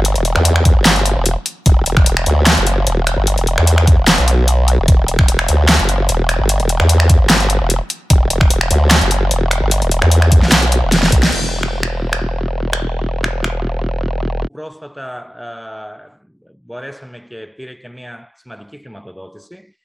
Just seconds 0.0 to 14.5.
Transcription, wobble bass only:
\new Staff \with { instrumentName = "Wobble bass" } { \clef bass \time 4/4 \key e \minor \tempo 4 = 149 g,,16 e,,8 e,4 g,,4 e,,8 r8. | e,,8 e,,8 e,,8 d,8. fis,,8. e,,8. g,,16~ | g,,16 e,,8 e,4 e,,8 b,,4. e,,16 | e,,8 e,,8 e,,8 d,8. fis,,8. e,,8. g,,16~ |
g,,16 e,,8 e,4 g,,4 e,,8 r8. | e,,8 e,,8 e,,8 d,8. fis,,8. e,,8. g,,16~ | g,,16 e,,8 e,4 b,,4 e,,8. b,,8 | e,,1~ |
e,,1 | }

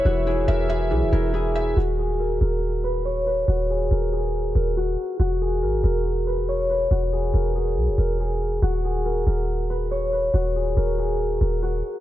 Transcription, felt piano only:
\new Staff \with { instrumentName = "Felt piano" } { \time 4/4 \key ees \phrygian \tempo 4 = 140 <e e' e''>8 e'8 e''8 e''8 e8 e'8 e'8 e''8 | r1 | r1 | r1 |
r1 | r1 | r1 | }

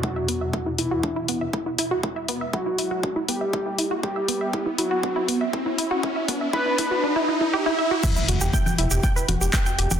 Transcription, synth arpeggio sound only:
\new Staff \with { instrumentName = "Synth arpeggio sound" } { \time 4/4 \key e \minor \tempo 4 = 120 e'16 e''16 b16 e''16 e'16 e'16 e'16 fis'16 d'16 e'16 b16 e''16 e'16 e'16 e'16 fis'16 | e'16 e''16 b16 e''16 e'16 e'16 e'16 fis'16 d'16 e'16 b16 e''16 e'16 e'16 e'16 fis'16 | e'16 e''16 b16 e''16 e'16 e'16 e'16 fis'16 d'16 e'16 b16 e''16 e'16 e'16 e'16 fis'16 | e'16 e''16 b16 e''16 e'16 e'16 e'16 fis'16 d'16 e'16 e'16 e'16 g'16 e'16 e''16 fis'16 |
<e' e''>16 <e' e''>16 <fis' fis''>16 <g' g''>16 <g'' g'''>16 <g'' g'''>16 <e' e''>16 <g' g''>16 <g'' g'''>16 <b' b''>16 <fis' fis''>16 <g' g''>16 <g'' g'''>16 <g'' g'''>16 <g' g''>16 <g' g''>16 | }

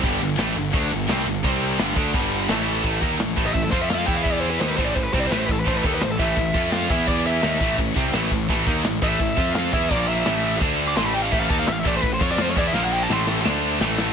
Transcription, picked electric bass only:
\new Staff \with { instrumentName = "Picked electric bass" } { \clef bass \time 4/4 \key a \minor \tempo 4 = 170 g,,8 g,,8 a,,8 g,,8 d,8 g,,8 c,8 g,,8 | c,4 g,,8 d,8 g,,4 a,,4 | a,,8 dis,8 a,,8 a,,8 a,,8 f,4 e,8~ | e,4 dis,8 a,,8 a,,8 c,8 a,,8 a,,8 |
a,,8 dis,8 a,,8 a,,8 a,,8 f,4 e,8~ | e,4 dis,8 a,,8 a,,8 c,8 a,,8 a,,8 | a,,8 dis,8 a,,8 a,,8 a,,8 f,4 e,8 | bes,,4 a,,4 d,4 a,,4 |
a,,8 dis,8 a,,8 a,,8 a,,8 f,4 e,8 | bes,,4 a,,4 d,4 a,,4 | }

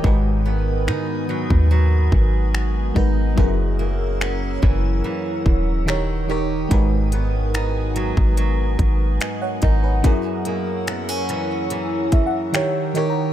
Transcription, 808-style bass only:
\new Staff \with { instrumentName = "808-style bass" } { \clef bass \time 4/4 \key gis \minor \tempo 4 = 72 gis,,4 dis8. dis,8. gis,,4 gis,,8 | fis,,4. fis,,8 r8 dis,,4. | gis,,4.~ gis,,16 gis,,8. gis,,8 r8 gis,,8 | r1 | }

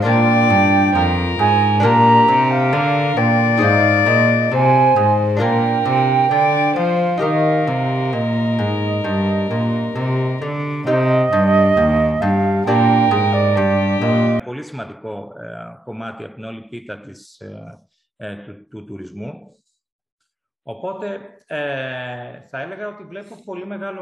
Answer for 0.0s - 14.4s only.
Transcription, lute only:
<<
  \new Staff \with { instrumentName = "Lute" } { \time 4/4 \key ees \major \tempo 4 = 67 <d' f' bes'>2 <d' g' bes'>2 | <ees' aes' c''>2 <d' f' bes'>2 | <ees' g' bes'>1 | <ees' g' c''>2 <d' g' d''>2 | }
  \new Staff \with { instrumentName = "Lute" } { \clef bass \time 4/4 \key ees \major bes,8 g,8 f,8 aes,8 bes,8 c8 d8 bes,8 | aes,8 bes,8 c8 aes,8 bes,8 c8 d8 f8 | ees8 c8 bes,8 aes,8 g,8 bes,8 c8 d8 | c8 g,8 ees,8 g,8 bes,8 aes,8 g,8 bes,8 | }
>>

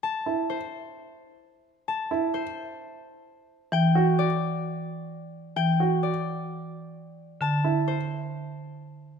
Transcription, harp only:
\new Staff \with { instrumentName = "Harp" } { \time 4/4 \key a \dorian \tempo 4 = 130 a''4 c''2. | a''4 c''2. | g''4 d''2. | g''4 d''2. |
a''4 c''2. | }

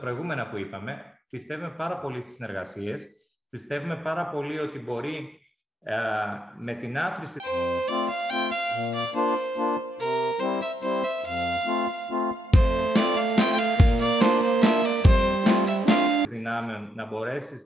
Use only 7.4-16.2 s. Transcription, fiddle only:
\new Staff \with { instrumentName = "Fiddle" } { \time 3/4 \key f \major \tempo 4 = 143 c''4 d''8 f''8 g''8 f''8~ | f''8 d''8 c''4. r8 | bes'4 c''8 e''8 c''8 e''8 | f''2 r4 |
c''4 d''8 f''8 \tuplet 3/2 { g''8 g''16 f''8.~ } | f''8 d''8 c''8 c''8 e''8 d''8 | c''4 r8 e''8 f''4 | }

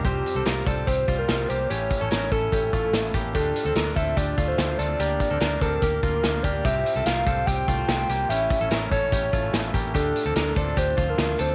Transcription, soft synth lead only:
\new Staff \with { instrumentName = "Soft synth lead" } { \time 4/4 \key d \minor \tempo 4 = 146 g'4. d''8 c''8. bes'8. c''8 | cis''8. cis''8. a'8 a'8 a'4 r8 | a'4. e''8 d''8. c''8. d''8 | d''8. d''8. bes'8 bes'8 bes'4 d''8 |
e''4 f''4 g''4 g''4 | e''4 r8 cis''4. r4 | a'4. d''8 c''8. bes'8. c''8 | }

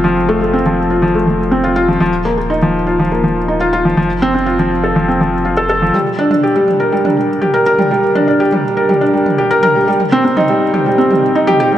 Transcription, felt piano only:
\new Staff \with { instrumentName = "Felt piano" } { \time 4/4 \key g \minor \tempo 4 = 122 f16 r16 a16 a16 c'16 f16 r16 f'16 f16 a16 f16 r16 c'16 f'16 f'16 f16 | f16 r16 bes16 bes16 ees'16 f16 r16 f'16 f16 bes16 f16 r16 ees'16 f'16 f'16 f16 | f16 r16 c'16 c'16 f'16 f16 r16 a'16 f16 c'16 f16 r16 f'16 a'16 a'16 f16 | g16 r16 d'16 d'16 g'16 g16 r16 bes'16 g16 d'16 g16 r16 g'16 bes'16 bes'16 g16 |
g16 r16 d'16 d'16 g'16 g16 r16 bes'16 g16 d'16 g16 r16 g'16 bes'16 bes'16 g16 | g16 r16 c'16 c'16 ees'16 g16 r16 g'16 g16 c'16 g16 r16 ees'16 g'16 g'16 g16 | }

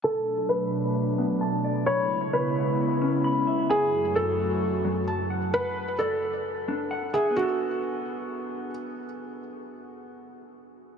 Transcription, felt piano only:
\new Staff \with { instrumentName = "Felt piano" } { \time 4/4 \key b \dorian \tempo 4 = 131 a'4 b'2 r4 | cis''4 b'2. | gis'4 a'2 r4 | b'4 a'2~ a'8 gis'8 |
fis'2. r4 | r1 | }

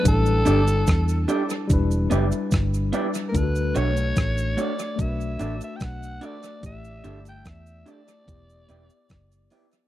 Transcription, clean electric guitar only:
\new Staff \with { instrumentName = "Clean electric guitar" } { \time 4/4 \key a \mixolydian \tempo 4 = 73 r8 <d' g' a' d''>8 r8 <d' g' a' d''>8 r8 <b e' g' d''>8 r8 <b e' g' d''>8 | r8 <a d' fis' cis''>8 r8 <a d' fis' cis''>8 r8 <d' fis' a' d''>8 r8 <d' fis' a' d''>8 | r8 <d' g' a' d''>8 r8 <d' g' a' d''>8 r8 <b e' g' d''>8 r8 <b e' g' d''>8 | }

